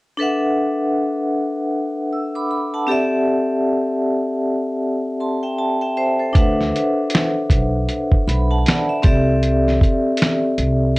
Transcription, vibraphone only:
0.17 1.41 D4 medium
0.17 1.42 A4 medium
0.17 1.42 B4 medium
0.17 1.43 E5 medium
0.23 1.43 F#5 medium
2.13 2.34 E6 medium
2.35 2.50 B5 medium
2.35 2.50 D6 medium
2.51 2.72 B5 medium
2.74 3.10 F#5 soft
2.74 3.10 A5 medium
2.87 4.12 C4 medium
2.87 4.13 G4 medium
2.87 4.13 A4 medium
2.87 4.14 D5 medium
2.92 4.15 E5 medium
5.20 5.42 A5 soft
5.20 5.42 C6 soft
5.43 5.58 E5 medium
5.43 5.57 G5 medium
5.58 5.80 A5 medium
5.81 5.96 E5 medium
5.81 5.96 G5 medium
5.97 6.18 C5 medium
5.97 6.18 E5 medium
6.19 6.33 A4 soft
6.19 6.56 C5 medium
6.33 7.56 D4 medium
6.33 7.57 A4 medium
6.33 7.58 B4 medium
6.33 7.58 E5 medium
6.38 7.59 F#5 medium
8.28 8.49 B5 medium
8.51 8.65 F#5 medium
8.51 8.65 A5 medium
8.66 8.88 D5 medium
8.66 8.88 F#5 medium
8.89 9.06 E5 medium
9.02 10.28 C4 medium
9.02 10.28 G4 medium
9.02 10.29 A4 medium
9.02 10.29 D5 medium
9.07 10.30 E5 medium

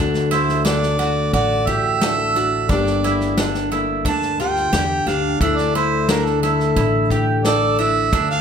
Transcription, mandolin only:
0.00 0.30 D4 medium
0.31 0.64 E4 medium
0.65 0.99 D4 medium
0.99 1.33 F#4 medium
1.34 1.67 F#4 medium
1.67 2.01 G4 medium
2.01 2.35 A4 medium
2.36 2.68 D4 medium
2.69 3.03 D4 medium
3.04 3.37 E4 medium
3.38 3.71 D4 medium
3.72 4.05 E4 medium
4.06 4.39 D4 medium
4.40 4.72 F4 medium
4.73 5.06 G4 medium
5.07 5.40 D4 medium
5.41 5.75 D4 medium
5.75 6.08 E4 medium
6.09 6.42 D4 medium
6.43 6.75 E4 medium
6.77 7.10 E4 medium
7.11 7.45 G4 medium
7.46 7.79 A4 medium
7.79 8.12 D4 medium
8.13 8.40 D4 medium

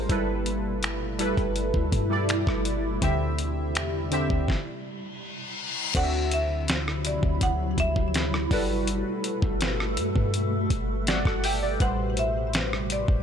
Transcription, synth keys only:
0.00 0.11 G#3 loud
0.00 0.11 F4 medium
0.00 0.11 A#4 medium
0.00 0.12 C5 loud
0.09 1.01 G3 medium
0.09 1.02 E4 medium
0.09 1.02 A4 medium
0.09 1.02 B4 loud
1.19 1.95 G3 loud
1.19 1.96 E4 medium
1.19 1.96 A4 medium
1.19 1.97 B4 loud
2.10 2.87 G3 medium
2.10 2.87 E4 medium
2.10 2.88 A4 medium
2.10 2.88 D5 loud
3.02 3.94 D3 medium
3.02 3.94 C4 medium
3.02 3.94 G4 medium
3.02 3.95 E5 loud
4.11 4.48 D3 loud
4.11 4.49 C4 medium
4.11 4.49 G4 medium
4.11 4.49 E5 loud
5.94 7.17 D3 medium
5.94 7.17 C4 medium
5.94 7.18 F#4 medium
5.94 6.02 D5 medium
6.03 7.21 E5 medium
8.50 9.73 G3 medium
8.50 9.73 F#4 medium
8.50 9.74 A4 medium
8.50 9.74 B4 medium
11.08 11.25 F#4 medium
11.08 11.25 D5 medium
11.08 11.25 F#5 medium
11.26 11.43 A4 medium
11.26 11.43 F#5 medium
11.44 11.62 G4 medium
11.44 11.61 E5 medium
11.44 11.78 G5 medium
11.63 11.97 F#4 medium
11.63 11.97 D5 medium
11.80 13.02 A2 medium
11.80 13.03 G3 medium
11.80 13.03 B4 medium
11.80 13.04 C5 medium

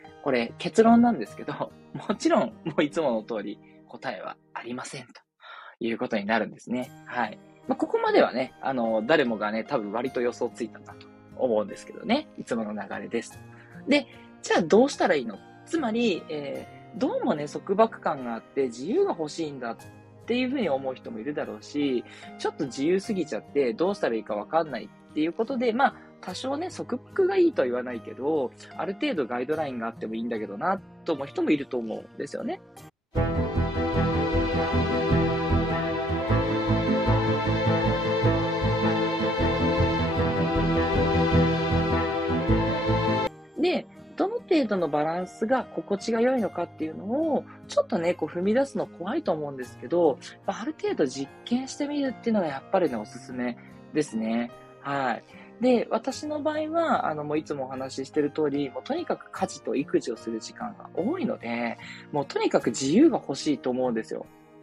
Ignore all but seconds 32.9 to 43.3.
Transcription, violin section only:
33.17 36.25 G4 soft
33.17 36.25 B4 soft
36.29 40.13 A4 soft
36.29 40.13 C5 soft
40.17 42.49 G4 soft
40.17 42.49 B4 soft
42.48 43.27 A4 soft
42.48 43.27 C5 soft

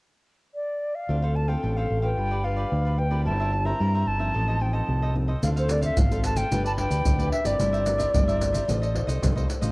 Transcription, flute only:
0.54 0.96 D5 medium
0.94 1.36 F5 medium
1.35 1.49 A5 medium
1.48 1.78 G5 medium
1.76 2.01 F5 medium
2.02 2.45 G5 medium
2.43 2.99 F5 medium
2.98 3.24 G5 medium
3.25 3.66 A5 medium
3.65 4.08 A#5 medium
4.07 4.63 A5 medium
4.61 4.75 G5 medium
4.73 5.15 A5 medium
5.43 5.49 F5 medium
5.58 5.72 C5 medium
5.71 5.83 D5 medium
5.84 5.99 E5 medium
5.98 6.24 F5 medium
6.24 6.38 A5 medium
6.36 6.64 G5 medium
6.66 6.72 A5 medium
6.78 7.29 G5 medium
7.31 7.47 E5 medium
7.46 9.09 D5 medium

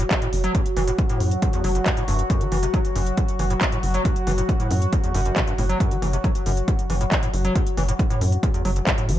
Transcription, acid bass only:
0.00 0.04 A2 medium
0.11 0.17 F#3 medium
0.22 0.28 A2 medium
0.44 0.53 F#3 loud
0.55 0.61 E2 medium
0.77 0.83 E3 medium
0.88 0.91 A2 medium
1.10 1.33 A2 medium
1.32 1.35 F#2 medium
1.43 1.49 E2 medium
1.54 1.62 E2 medium
1.64 1.70 F#3 medium
1.75 1.79 F#1 medium
1.86 1.92 F#2 medium
1.97 2.03 A2 medium
2.08 2.21 G2 medium
2.19 2.23 F#2 medium
2.30 2.43 F#2 medium
2.41 2.47 F#3 medium
2.52 2.58 E3 medium
2.63 2.67 C3 medium
2.74 2.80 F#3 medium
2.96 3.02 F#2 medium
3.40 3.46 E3 medium
3.51 3.54 A2 medium
3.62 3.68 F#3 medium
3.72 3.78 A2 medium
3.94 4.03 F#3 loud
4.05 4.11 E2 medium
4.27 4.33 E3 medium
4.38 4.42 A2 medium
4.60 4.83 A2 medium
4.82 4.85 F#2 medium
4.93 4.99 E2 medium
5.04 5.13 E2 medium
5.15 5.21 F#2 loud
5.26 5.32 F#2 medium
5.36 5.43 B2 loud
5.47 5.54 G2 medium
5.58 5.64 A2 medium
5.69 5.78 F#3 loud
5.80 5.93 F#2 medium
5.91 5.97 F#3 medium
6.02 6.08 E3 medium
6.13 6.17 C3 medium
6.24 6.30 F#3 medium
6.46 6.52 F#2 medium
6.90 6.96 E3 medium
7.01 7.04 A2 medium
7.12 7.18 F#3 medium
7.23 7.29 A2 medium
7.45 7.54 F#3 loud
7.55 7.62 E2 medium
7.77 7.83 E3 medium
7.88 7.92 A2 medium
8.10 8.34 A2 medium
8.32 8.36 F#2 medium
8.43 8.49 E2 medium
8.54 8.63 E2 medium
8.65 8.71 F#3 medium
8.76 8.80 F#1 medium
8.87 8.93 F#2 medium
8.98 9.10 A2 medium
9.09 9.19 F#3 medium

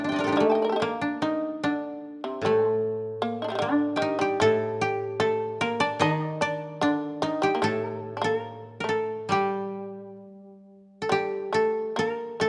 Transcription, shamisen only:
0.00 0.36 C3 soft
0.37 0.76 A3 medium
0.50 0.62 G5 soft
0.50 0.63 A5 soft
0.55 0.64 D#5 soft
0.62 0.72 A#4 soft
0.62 0.69 D5 soft
0.69 0.79 G4 soft
0.69 0.81 A4 soft
0.76 0.92 D4 soft
0.76 0.82 D#4 soft
0.82 1.19 A#3 medium
1.22 1.60 D#3 medium
1.64 2.20 D3 soft
2.24 2.42 C3 soft
2.45 2.67 G3 medium
2.67 3.19 A3 medium
3.22 3.42 A#3 medium
3.42 3.48 D4 soft
3.42 3.50 D#4 soft
3.48 3.66 G3 soft
3.48 3.55 A3 soft
3.48 3.51 A#3 soft
3.55 3.97 D3 medium
3.55 3.58 D#3 soft
3.97 4.18 D#3 medium
4.19 4.39 G3 medium
4.40 5.17 A3 medium
5.20 5.58 A3 medium
5.61 5.80 A#3 medium
5.80 6.00 D4 medium
6.02 6.39 D#4 medium
6.41 6.79 D4 medium
6.81 7.20 D3 medium
7.22 7.41 D#3 medium
7.42 7.54 G3 medium
7.55 7.62 A#3 medium
7.62 8.13 A3 medium
8.17 8.24 D4 soft
8.22 8.82 A#3 medium
8.84 9.26 A3 soft
9.31 10.16 G3 soft
11.09 11.50 G3 medium
11.53 11.93 A3 medium
11.96 12.36 A#3 medium
12.40 12.49 A3 medium

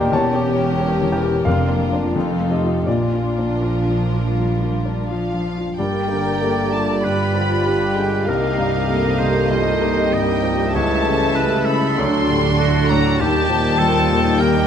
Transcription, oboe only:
5.78 7.05 D5 soft
7.04 7.66 B4 soft
7.67 8.31 B4 soft
8.29 8.87 A#4 soft
8.88 9.20 A#4 soft
9.18 9.49 C5 soft
9.50 10.15 C5 soft
10.14 10.74 D#5 soft
10.74 11.37 C#5 soft
11.35 11.67 B4 medium
11.65 12.33 A4 medium
12.59 13.22 F#4 medium
13.20 13.80 G4 medium
13.78 14.42 A4 medium
14.40 14.66 A#4 medium

